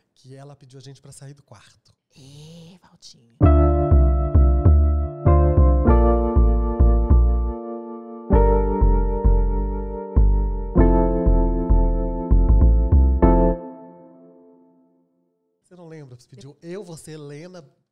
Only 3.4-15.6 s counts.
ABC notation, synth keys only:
X:1
M:4/4
L:1/8
Q:"Swing 16ths" 1/4=98
K:F
V:1 name="Synth keys"
[D,DFe]6 [D,DFc]2 | [B,FAd]8 | [G,DAB]8 | [F,CEA]8 |
[F,CEA] z6 z |]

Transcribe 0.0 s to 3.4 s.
que ela pediu a gente para sair do quarto. É, Valtinho.